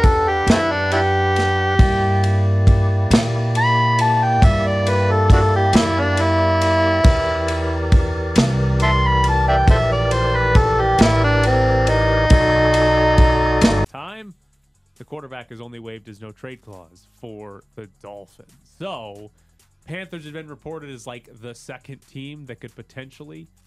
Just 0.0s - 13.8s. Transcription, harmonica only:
0, 0, Header, 1, 2, 480
1, 0, Start_track
1, 0, Tempo, 875912
1, 980, Time_signature, 12, 3, 24, 8
1, 7588, End_track
2, 0, Start_track
2, 0, Title_t, "Harmonica"
2, 0, Program_c, 0, 22
2, 30, Note_on_c, 0, 69, 86
2, 157, Note_on_c, 0, 67, 85
2, 165, Note_off_c, 0, 69, 0
2, 260, Note_off_c, 0, 67, 0
2, 281, Note_on_c, 0, 57, 68
2, 281, Note_on_c, 0, 60, 68
2, 281, Note_on_c, 0, 64, 97
2, 318, Note_off_c, 0, 57, 0
2, 328, Note_off_c, 0, 60, 0
2, 391, Note_on_c, 0, 62, 89
2, 400, Note_off_c, 0, 64, 0
2, 498, Note_off_c, 0, 62, 0
2, 507, Note_on_c, 0, 62, 78
2, 507, Note_on_c, 0, 64, 78
2, 507, Note_on_c, 0, 67, 111
2, 545, Note_off_c, 0, 64, 0
2, 546, Note_off_c, 0, 62, 0
2, 1443, Note_off_c, 0, 67, 0
2, 1959, Note_on_c, 0, 83, 101
2, 2183, Note_off_c, 0, 83, 0
2, 2198, Note_on_c, 0, 81, 93
2, 2322, Note_on_c, 0, 79, 92
2, 2330, Note_off_c, 0, 81, 0
2, 2437, Note_on_c, 0, 76, 87
2, 2445, Note_off_c, 0, 79, 0
2, 2559, Note_on_c, 0, 74, 79
2, 2567, Note_off_c, 0, 76, 0
2, 2677, Note_on_c, 0, 71, 84
2, 2685, Note_off_c, 0, 74, 0
2, 2805, Note_on_c, 0, 69, 84
2, 2813, Note_off_c, 0, 71, 0
2, 2906, Note_off_c, 0, 69, 0
2, 2917, Note_on_c, 0, 62, 63
2, 2917, Note_on_c, 0, 66, 63
2, 2917, Note_on_c, 0, 69, 90
2, 2955, Note_off_c, 0, 62, 0
2, 2962, Note_off_c, 0, 66, 0
2, 3022, Note_off_c, 0, 69, 0
2, 3047, Note_on_c, 0, 67, 91
2, 3163, Note_on_c, 0, 64, 90
2, 3171, Note_off_c, 0, 67, 0
2, 3285, Note_on_c, 0, 62, 96
2, 3294, Note_off_c, 0, 64, 0
2, 3408, Note_on_c, 0, 64, 108
2, 3416, Note_off_c, 0, 62, 0
2, 4334, Note_off_c, 0, 64, 0
2, 4838, Note_on_c, 0, 76, 65
2, 4838, Note_on_c, 0, 81, 65
2, 4838, Note_on_c, 0, 84, 92
2, 4875, Note_off_c, 0, 81, 0
2, 4881, Note_off_c, 0, 76, 0
2, 4973, Note_on_c, 0, 83, 94
2, 4981, Note_off_c, 0, 84, 0
2, 5070, Note_off_c, 0, 83, 0
2, 5091, Note_on_c, 0, 81, 85
2, 5190, Note_off_c, 0, 81, 0
2, 5197, Note_on_c, 0, 74, 67
2, 5197, Note_on_c, 0, 76, 67
2, 5197, Note_on_c, 0, 79, 96
2, 5232, Note_off_c, 0, 76, 0
2, 5235, Note_off_c, 0, 74, 0
2, 5302, Note_off_c, 0, 79, 0
2, 5317, Note_on_c, 0, 69, 59
2, 5317, Note_on_c, 0, 72, 59
2, 5317, Note_on_c, 0, 76, 84
2, 5353, Note_off_c, 0, 72, 0
2, 5357, Note_off_c, 0, 69, 0
2, 5422, Note_off_c, 0, 76, 0
2, 5438, Note_on_c, 0, 74, 92
2, 5552, Note_on_c, 0, 72, 89
2, 5561, Note_off_c, 0, 74, 0
2, 5678, Note_on_c, 0, 71, 92
2, 5687, Note_off_c, 0, 72, 0
2, 5797, Note_on_c, 0, 69, 90
2, 5805, Note_off_c, 0, 71, 0
2, 5924, Note_on_c, 0, 67, 89
2, 5932, Note_off_c, 0, 69, 0
2, 6026, Note_off_c, 0, 67, 0
2, 6040, Note_on_c, 0, 64, 91
2, 6144, Note_off_c, 0, 64, 0
2, 6159, Note_on_c, 0, 62, 96
2, 6263, Note_off_c, 0, 62, 0
2, 6285, Note_on_c, 0, 60, 96
2, 6517, Note_on_c, 0, 63, 108
2, 6525, Note_off_c, 0, 60, 0
2, 7588, Note_off_c, 0, 63, 0
2, 7588, End_track
0, 0, End_of_file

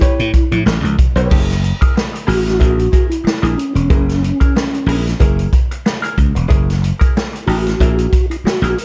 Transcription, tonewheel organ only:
0, 0, Header, 1, 2, 480
1, 0, Start_track
1, 0, Tempo, 648649
1, 969, Time_signature, 4, 2, 24, 8
1, 6548, End_track
2, 0, Start_track
2, 0, Title_t, "Tonewheel organ"
2, 0, Program_c, 0, 16
2, 0, Note_on_c, 0, 64, 88
2, 470, Note_off_c, 0, 64, 0
2, 1685, Note_on_c, 0, 66, 124
2, 2272, Note_off_c, 0, 66, 0
2, 2290, Note_on_c, 0, 64, 105
2, 2640, Note_on_c, 0, 61, 83
2, 2654, Note_off_c, 0, 64, 0
2, 2762, Note_off_c, 0, 61, 0
2, 2771, Note_on_c, 0, 61, 101
2, 3709, Note_off_c, 0, 61, 0
2, 5524, Note_on_c, 0, 66, 80
2, 6112, Note_off_c, 0, 66, 0
2, 6141, Note_on_c, 0, 64, 89
2, 6189, Note_off_c, 0, 64, 0
2, 6255, Note_on_c, 0, 66, 94
2, 6498, Note_on_c, 0, 70, 99
2, 6499, Note_off_c, 0, 66, 0
2, 6548, Note_off_c, 0, 70, 0
2, 6548, End_track
0, 0, End_of_file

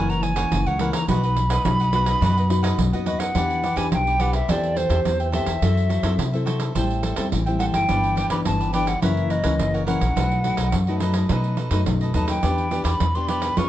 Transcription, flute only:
0, 0, Header, 1, 2, 480
1, 0, Start_track
1, 0, Key_signature, 1, "minor"
1, 0, Tempo, 567644
1, 915, Time_signature, 4, 2, 24, 8
1, 11571, End_track
2, 0, Start_track
2, 0, Title_t, "Flute"
2, 0, Program_c, 0, 73
2, 0, Note_on_c, 0, 80, 93
2, 81, Note_on_c, 0, 82, 91
2, 93, Note_off_c, 0, 80, 0
2, 191, Note_on_c, 0, 80, 93
2, 204, Note_off_c, 0, 82, 0
2, 566, Note_on_c, 0, 78, 82
2, 579, Note_off_c, 0, 80, 0
2, 789, Note_off_c, 0, 78, 0
2, 794, Note_on_c, 0, 82, 85
2, 906, Note_off_c, 0, 82, 0
2, 925, Note_on_c, 0, 83, 104
2, 2362, Note_off_c, 0, 83, 0
2, 2591, Note_on_c, 0, 75, 84
2, 2701, Note_on_c, 0, 78, 97
2, 2713, Note_off_c, 0, 75, 0
2, 3190, Note_on_c, 0, 80, 92
2, 3203, Note_off_c, 0, 78, 0
2, 3312, Note_off_c, 0, 80, 0
2, 3327, Note_on_c, 0, 79, 98
2, 3560, Note_on_c, 0, 78, 88
2, 3573, Note_off_c, 0, 79, 0
2, 3669, Note_off_c, 0, 78, 0
2, 3674, Note_on_c, 0, 76, 86
2, 3805, Note_on_c, 0, 74, 92
2, 3818, Note_off_c, 0, 76, 0
2, 4034, Note_on_c, 0, 72, 88
2, 4047, Note_off_c, 0, 74, 0
2, 4509, Note_off_c, 0, 72, 0
2, 4514, Note_on_c, 0, 76, 79
2, 5440, Note_off_c, 0, 76, 0
2, 6420, Note_on_c, 0, 78, 85
2, 6471, Note_off_c, 0, 78, 0
2, 6540, Note_on_c, 0, 79, 91
2, 6993, Note_off_c, 0, 79, 0
2, 7024, Note_on_c, 0, 83, 89
2, 7074, Note_off_c, 0, 83, 0
2, 7152, Note_on_c, 0, 81, 92
2, 7376, Note_off_c, 0, 81, 0
2, 7393, Note_on_c, 0, 79, 81
2, 7511, Note_on_c, 0, 78, 84
2, 7524, Note_off_c, 0, 79, 0
2, 7632, Note_off_c, 0, 78, 0
2, 7638, Note_on_c, 0, 76, 91
2, 7870, Note_on_c, 0, 75, 88
2, 7882, Note_off_c, 0, 76, 0
2, 8339, Note_off_c, 0, 75, 0
2, 8344, Note_on_c, 0, 78, 88
2, 9275, Note_off_c, 0, 78, 0
2, 10276, Note_on_c, 0, 81, 81
2, 10387, Note_off_c, 0, 81, 0
2, 10396, Note_on_c, 0, 79, 80
2, 10842, Note_off_c, 0, 79, 0
2, 10876, Note_on_c, 0, 83, 90
2, 11119, Note_on_c, 0, 84, 93
2, 11132, Note_off_c, 0, 83, 0
2, 11226, Note_on_c, 0, 83, 91
2, 11238, Note_off_c, 0, 84, 0
2, 11483, Note_on_c, 0, 85, 113
2, 11496, Note_off_c, 0, 83, 0
2, 11571, Note_off_c, 0, 85, 0
2, 11571, End_track
0, 0, End_of_file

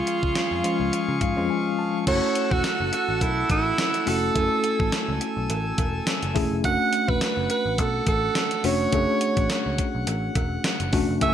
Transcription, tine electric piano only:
0, 0, Header, 1, 2, 480
1, 0, Start_track
1, 0, Key_signature, 3, "minor"
1, 0, Tempo, 571429
1, 1740, Time_signature, 4, 2, 24, 8
1, 9523, End_track
2, 0, Start_track
2, 0, Title_t, "Tine electric piano"
2, 0, Program_c, 0, 4
2, 0, Control_c, 0, 64, 127
2, 0, Note_on_c, 0, 53, 69
2, 0, Note_on_c, 0, 56, 69
2, 0, Note_on_c, 0, 61, 62
2, 0, Note_on_c, 0, 65, 79
2, 466, Note_off_c, 0, 53, 0
2, 469, Note_off_c, 0, 56, 0
2, 471, Note_off_c, 0, 61, 0
2, 473, Note_off_c, 0, 65, 0
2, 535, Note_on_c, 0, 53, 82
2, 539, Note_on_c, 0, 56, 75
2, 543, Note_on_c, 0, 61, 72
2, 547, Note_on_c, 0, 65, 91
2, 1021, Note_on_c, 0, 77, 61
2, 1095, Note_off_c, 0, 53, 0
2, 1097, Note_off_c, 0, 56, 0
2, 1099, Note_off_c, 0, 61, 0
2, 1101, Note_off_c, 0, 65, 0
2, 1147, Note_on_c, 0, 53, 78
2, 1151, Note_on_c, 0, 56, 77
2, 1155, Note_on_c, 0, 61, 69
2, 1157, Note_on_c, 0, 65, 83
2, 1244, Note_off_c, 0, 77, 0
2, 1261, Note_on_c, 0, 80, 65
2, 1484, Note_off_c, 0, 80, 0
2, 1500, Note_on_c, 0, 81, 68
2, 1693, Note_off_c, 0, 53, 0
2, 1695, Note_off_c, 0, 56, 0
2, 1697, Note_off_c, 0, 61, 0
2, 1698, Note_off_c, 0, 65, 0
2, 1723, Note_off_c, 0, 81, 0
2, 1736, Note_on_c, 0, 57, 72
2, 1740, Note_on_c, 0, 61, 67
2, 1743, Note_on_c, 0, 64, 67
2, 1746, Note_on_c, 0, 66, 81
2, 1750, Control_c, 0, 64, 0
2, 1878, Control_c, 0, 64, 127
2, 2627, Note_off_c, 0, 57, 0
2, 2629, Note_off_c, 0, 61, 0
2, 2630, Note_off_c, 0, 64, 0
2, 2632, Note_off_c, 0, 66, 0
2, 3413, Note_on_c, 0, 57, 75
2, 3416, Note_on_c, 0, 61, 66
2, 3421, Note_on_c, 0, 64, 68
2, 3422, Note_on_c, 0, 66, 81
2, 3639, Note_off_c, 0, 57, 0
2, 3640, Note_off_c, 0, 61, 0
2, 3643, Note_off_c, 0, 64, 0
2, 3643, Note_off_c, 0, 66, 0
2, 3653, Note_on_c, 0, 57, 77
2, 3656, Note_on_c, 0, 61, 68
2, 3658, Note_on_c, 0, 64, 70
2, 3662, Note_on_c, 0, 69, 84
2, 4545, Note_off_c, 0, 57, 0
2, 4547, Note_off_c, 0, 61, 0
2, 4548, Note_off_c, 0, 64, 0
2, 4550, Note_off_c, 0, 69, 0
2, 5331, Note_on_c, 0, 57, 91
2, 5334, Note_on_c, 0, 61, 83
2, 5338, Note_on_c, 0, 64, 83
2, 5342, Note_on_c, 0, 68, 98
2, 5558, Note_off_c, 0, 57, 0
2, 5559, Note_off_c, 0, 61, 0
2, 5561, Note_off_c, 0, 64, 0
2, 5563, Note_off_c, 0, 68, 0
2, 5574, Note_on_c, 0, 57, 74
2, 5578, Note_on_c, 0, 61, 69
2, 5581, Note_on_c, 0, 62, 70
2, 5585, Note_on_c, 0, 66, 85
2, 5592, Control_c, 0, 64, 0
2, 5751, Control_c, 0, 64, 127
2, 6466, Note_off_c, 0, 57, 0
2, 6468, Note_off_c, 0, 61, 0
2, 6470, Note_off_c, 0, 62, 0
2, 6471, Note_off_c, 0, 66, 0
2, 7254, Note_on_c, 0, 57, 76
2, 7258, Note_on_c, 0, 61, 74
2, 7262, Note_on_c, 0, 62, 73
2, 7263, Note_on_c, 0, 66, 87
2, 7479, Note_off_c, 0, 57, 0
2, 7481, Note_off_c, 0, 61, 0
2, 7483, Note_off_c, 0, 62, 0
2, 7484, Note_off_c, 0, 66, 0
2, 7496, Note_on_c, 0, 57, 78
2, 7499, Note_on_c, 0, 61, 68
2, 7503, Note_on_c, 0, 62, 74
2, 7506, Note_on_c, 0, 68, 82
2, 8387, Note_off_c, 0, 57, 0
2, 8388, Note_off_c, 0, 61, 0
2, 8390, Note_off_c, 0, 62, 0
2, 8392, Note_off_c, 0, 68, 0
2, 9174, Note_on_c, 0, 57, 86
2, 9179, Note_on_c, 0, 61, 80
2, 9182, Note_on_c, 0, 62, 78
2, 9186, Note_on_c, 0, 66, 96
2, 9399, Note_off_c, 0, 57, 0
2, 9402, Note_off_c, 0, 61, 0
2, 9403, Note_off_c, 0, 62, 0
2, 9405, Note_off_c, 0, 66, 0
2, 9418, Note_on_c, 0, 57, 76
2, 9419, Note_on_c, 0, 61, 72
2, 9423, Note_on_c, 0, 64, 66
2, 9427, Note_on_c, 0, 67, 66
2, 9429, Control_c, 0, 64, 0
2, 9483, Note_on_c, 0, 80, 84
2, 9484, Note_off_c, 0, 67, 0
2, 9523, Note_off_c, 0, 57, 0
2, 9523, Note_off_c, 0, 61, 0
2, 9523, Note_off_c, 0, 64, 0
2, 9523, Note_off_c, 0, 80, 0
2, 9523, End_track
0, 0, End_of_file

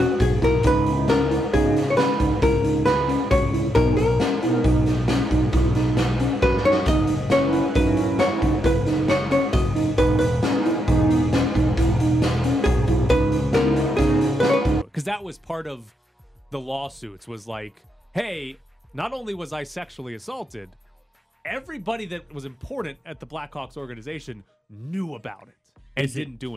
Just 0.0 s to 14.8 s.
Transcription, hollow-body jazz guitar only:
0, 0, Header, 1, 2, 480
1, 0, Start_track
1, 0, Tempo, 445104
1, 693, Time_signature, 7, 2, 24, 8
1, 15982, End_track
2, 0, Start_track
2, 0, Title_t, "Hollow-body jazz guitar"
2, 0, Program_c, 0, 26
2, 0, Note_on_c, 0, 66, 71
2, 201, Note_off_c, 0, 66, 0
2, 236, Note_on_c, 0, 68, 78
2, 472, Note_off_c, 0, 68, 0
2, 477, Note_on_c, 0, 70, 87
2, 712, Note_off_c, 0, 70, 0
2, 721, Note_on_c, 0, 71, 99
2, 1177, Note_off_c, 0, 71, 0
2, 1181, Note_on_c, 0, 70, 89
2, 1624, Note_off_c, 0, 70, 0
2, 1655, Note_on_c, 0, 68, 81
2, 2031, Note_off_c, 0, 68, 0
2, 2053, Note_on_c, 0, 73, 57
2, 2120, Note_off_c, 0, 73, 0
2, 2124, Note_on_c, 0, 71, 84
2, 2615, Note_off_c, 0, 71, 0
2, 2619, Note_on_c, 0, 70, 83
2, 3074, Note_off_c, 0, 70, 0
2, 3079, Note_on_c, 0, 71, 73
2, 3564, Note_off_c, 0, 71, 0
2, 3568, Note_on_c, 0, 73, 80
2, 4016, Note_off_c, 0, 73, 0
2, 4043, Note_on_c, 0, 70, 85
2, 4265, Note_off_c, 0, 70, 0
2, 4278, Note_on_c, 0, 70, 71
2, 4796, Note_off_c, 0, 70, 0
2, 4796, Note_on_c, 0, 68, 71
2, 4961, Note_off_c, 0, 68, 0
2, 6929, Note_on_c, 0, 71, 76
2, 7152, Note_off_c, 0, 71, 0
2, 7175, Note_on_c, 0, 73, 85
2, 7416, Note_off_c, 0, 73, 0
2, 7420, Note_on_c, 0, 75, 104
2, 7861, Note_off_c, 0, 75, 0
2, 7890, Note_on_c, 0, 73, 88
2, 8336, Note_off_c, 0, 73, 0
2, 8368, Note_on_c, 0, 71, 76
2, 8839, Note_on_c, 0, 73, 75
2, 8863, Note_off_c, 0, 71, 0
2, 9336, Note_on_c, 0, 71, 79
2, 9338, Note_off_c, 0, 73, 0
2, 9808, Note_on_c, 0, 73, 75
2, 9827, Note_off_c, 0, 71, 0
2, 10036, Note_off_c, 0, 73, 0
2, 10049, Note_on_c, 0, 73, 73
2, 10273, Note_off_c, 0, 73, 0
2, 10277, Note_on_c, 0, 75, 87
2, 10728, Note_off_c, 0, 75, 0
2, 10764, Note_on_c, 0, 71, 87
2, 10973, Note_off_c, 0, 71, 0
2, 10986, Note_on_c, 0, 71, 72
2, 11674, Note_off_c, 0, 71, 0
2, 13629, Note_on_c, 0, 68, 81
2, 14122, Note_off_c, 0, 68, 0
2, 14126, Note_on_c, 0, 71, 109
2, 14601, Note_off_c, 0, 71, 0
2, 14605, Note_on_c, 0, 70, 93
2, 15054, Note_off_c, 0, 70, 0
2, 15061, Note_on_c, 0, 68, 76
2, 15526, Note_off_c, 0, 68, 0
2, 15530, Note_on_c, 0, 71, 81
2, 15628, Note_off_c, 0, 71, 0
2, 15631, Note_on_c, 0, 73, 76
2, 15674, Note_on_c, 0, 71, 87
2, 15713, Note_off_c, 0, 73, 0
2, 15982, Note_off_c, 0, 71, 0
2, 15982, End_track
0, 0, End_of_file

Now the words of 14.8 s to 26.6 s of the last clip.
it." Because that was part of the lawsuits was like, "Hey, not only was I sexually assaulted, everybody that was important at the Blackhawks organization knew about it and Is didn't do